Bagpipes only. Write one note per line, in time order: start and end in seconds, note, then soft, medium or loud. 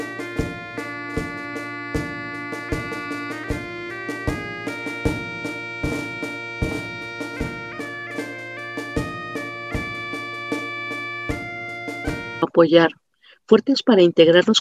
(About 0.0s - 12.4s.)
0.00 12.42 A#2 medium
0.00 0.19 G4 medium
0.19 0.78 F4 medium
0.78 2.69 D4 medium
2.69 3.32 D4 medium
2.69 2.73 F4 medium
3.32 3.44 D#4 medium
3.44 3.52 G4 medium
3.52 3.90 F4 loud
3.90 4.29 G4 medium
4.29 4.68 G#4 loud
4.68 7.37 A#4 loud
7.37 7.41 C5 medium
7.41 7.72 A#4 medium
7.72 7.80 D#5 medium
7.80 8.07 D5 medium
8.07 8.11 F5 medium
8.11 8.19 D5 medium
8.19 8.57 C5 medium
8.57 8.97 D5 medium
8.97 9.36 D#5 medium
9.36 9.71 D5 medium
9.71 9.75 F5 loud
9.75 11.31 D5 loud
11.31 12.04 F5 medium
12.04 12.09 G5 medium
12.09 12.42 A#4 medium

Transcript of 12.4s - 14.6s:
apoyar. Fuertes para integrarnos